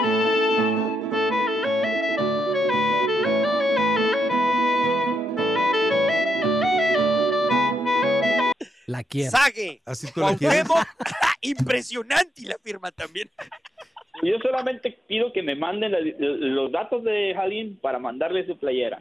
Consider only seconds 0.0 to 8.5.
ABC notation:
X:1
M:6/8
L:1/16
Q:3/8=113
K:A
V:1 name="Tin whistle"
a8- a2 z2 | z12 | z12 | z12 |
z12 | z12 | z12 | z12 |]
V:2 name="Soprano saxophone"
A8- A2 z2 | A2 B2 A2 c2 e2 e2 | d4 c2 B4 A2 | c2 d2 c2 B2 A2 c2 |
B8- B2 z2 | A2 B2 A2 c2 e2 e2 | d2 f2 e2 d4 d2 | B2 z2 B2 c2 e2 B2 |]
V:3 name="Steel-string acoustic guitar"
[A,,A,CEA]2 [A,CEA] [CEA]2 [CEA] [A,,A,CEA]2 [A,CEA] [CEA]2 [CEA] | [A,,A,CEA]2 [A,CEA] [CEA]2 [CEA] [A,,A,CEA]2 [A,CEA] [CEA]2 [CEA] | [D,,A,,D,A,DF]2 [D,A,DF] [D,A,DF]2 [D,A,DF] [D,,A,,D,A,DF]2 [D,A,DF] [D,A,DF]2 [D,A,DF] | [A,,E,A,CE]2 [E,A,CE] [A,CE]2 [A,CE] [A,,E,A,CE]2 [E,A,CE] [A,CE]2 [A,CE] |
[E,G,B,E]2 [E,G,B,E] [G,B,E]2 [G,B,E] [E,G,B,E]2 [E,G,B,E] [G,B,E]2 [G,B,E] | [A,,E,=G,CE]2 [E,G,CE] [G,CE]2 [G,CE] [A,,E,G,CE]2 [E,G,CE] [G,CE]2 [G,CE] | [D,,A,,D,A,DF]2 [D,A,DF] [D,A,DF]2 [D,A,DF] [D,,A,,D,A,DF]2 [D,A,DF] [D,A,DF]2 [D,A,DF] | [C,G,B,EG]2 [G,B,EG] [B,EG]2 [B,EG] [C,G,B,EG]2 [G,B,EG] [B,EG]2 [EG] |]